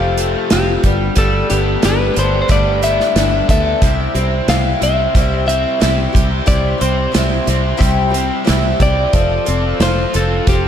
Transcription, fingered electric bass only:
Already playing: F1
0.52 F1
0.84 G1
1.17 G1
1.51 G1
1.85 G1
2.17 G1
2.50 G1
3.16 G1
3.49 D2
3.82 C2
4.15 C2
4.48 C2
4.82 C2
5.15 C2
5.82 C2
6.15 C2
6.48 C2
6.81 C2
7.15 C2
7.47 C2
7.80 C2
8.49 C2
8.81 C2
9.13 F1
9.48 F1
9.80 F1
10.15 F1
10.47 F1

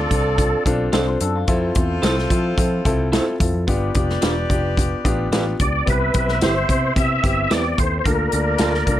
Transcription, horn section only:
Already playing: F4 A4 D5
1.47 F4 A4 C5
3.67 G4 B4 D5
5.86 C4 E4 E5
8.06 A#3 D4 D5

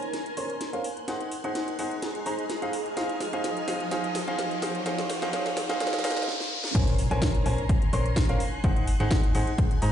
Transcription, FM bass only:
0.37 A#1
0.73 A#1
1.08 G#1
1.44 G#1
1.79 G#1
2.26 G#1
2.62 F1
2.97 F1
3.33 F1
3.68 F1
4.28 F1
5.22 D#1
6.75 A#1
7.11 A#1
7.46 A#1
7.93 A#1
8.29 A#1
8.64 G#1
9.00 G#1
9.35 G#1
9.82 G#2

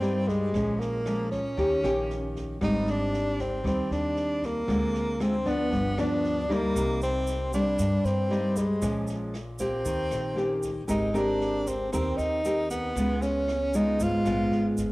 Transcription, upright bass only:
Already playing: G2
0.54 A#1
1.57 D#2
1.84 A#1
2.61 G#1
3.65 D#2
3.91 D#2
4.68 D2
5.72 G1
5.98 D2
6.75 C2
7.79 G2
8.04 G2
8.82 A#1
9.85 D#2
10.11 A#1
10.89 G#1
11.93 D#2
12.18 D#2
12.96 C#2
14.00 G#1
14.26 A#1
14.52 G#1
14.78 G1

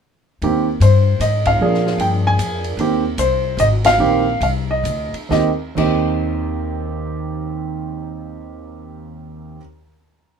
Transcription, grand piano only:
0.43 D#3 A#3 C4 G4
0.82 C5
1.21 D#5
1.47 F5
1.61 F3 A#3 D4 G#4
2.01 G5
2.27 G#5
2.79 D#3 A#3 C4 G4
3.19 C5
3.60 D#5
3.86 F5
3.99 D#3 A#3 C4 G4
4.43 F5
4.71 D#5
5.29 D#2 D#3 C4 G4 D#5
5.75 D#2 D#3 C4 G4 D#5

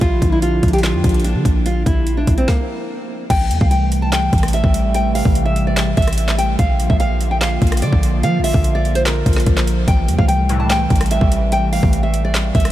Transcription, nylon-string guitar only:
0.01 F4
0.32 E4
0.42 F4
0.73 G4
0.83 F4
1.25 D4
1.66 F4
1.86 E4
2.17 D4
2.38 C4
2.48 A#3
3.30 G5
3.61 F5
3.71 G5
4.02 A5
4.13 G5
4.54 E5
4.95 G5
5.15 F5
5.45 E5
5.67 D5
5.97 E5
6.38 G5
6.59 F5
6.90 E5
7.00 F5
7.31 G5
7.41 F5
7.82 D5
8.24 F5
8.44 E5
8.75 D5
8.95 C5
9.06 A#4
9.88 G5
10.19 F5
10.28 G5
10.60 A5
10.71 G5
11.11 E5
11.52 G5
11.73 F5
12.03 E5
12.25 D5
12.55 E5

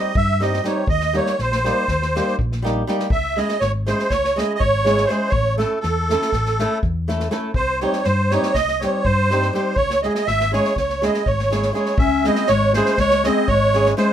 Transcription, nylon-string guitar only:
Already playing: G3 C4 D#4 G4
0.40 G3 C4 D#4 G4
0.64 G3 C4 D#4 G4
1.13 G3 A#3 D#4 G4
1.64 G3 A#3 D#4 G4
2.15 G3 A#3 D#4 G4
2.62 G3 A#3 D#4 G4
2.87 G3 A#3 D#4 G4
3.36 G#3 C#4 E4 G#4
3.86 G#3 C#4 E4 G#4
4.36 G#3 C#4 E4 G#4
4.85 G#3 C#4 E4 G#4
5.09 G#3 C#4 E4 G#4
5.58 A3 C#4 E4 A4
6.10 A3 C#4 E4 A4
6.60 A3 C#4 E4 A4
7.08 A3 C#4 E4 A4
7.31 A3 C#4 E4 A4
7.81 G3 C4 D#4 G4
8.31 G3 C4 D#4 G4
8.82 G3 C4 D#4 G4
9.30 G3 C4 D#4 G4
9.53 G3 C4 D#4 G4
10.04 G#3 C#4 E4 G#4
10.52 G#3 C#4 E4 G#4
11.02 G#3 C#4 E4 G#4
11.50 G#3 C#4 E4 G#4
11.73 G#3 C#4 E4 G#4
12.25 G#3 C#4 E4 G#4
12.75 G#3 C#4 E4 G#4
13.24 G#3 C#4 E4 G#4
13.74 G#3 C#4 E4 G#4
13.97 G#3 C#4 E4 G#4

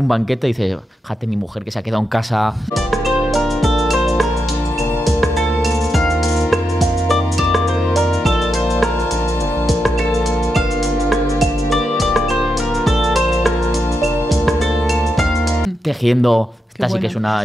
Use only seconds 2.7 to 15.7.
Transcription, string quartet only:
Already playing: D3 A#3 F4 G4
3.64 D3 A5
5.95 D#3 A#4
8.26 D3 A5
10.57 G4
12.87 A5
15.17 D#3 A#3 F4 A#4

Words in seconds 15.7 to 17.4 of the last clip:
tejiendo, esta sí que es una...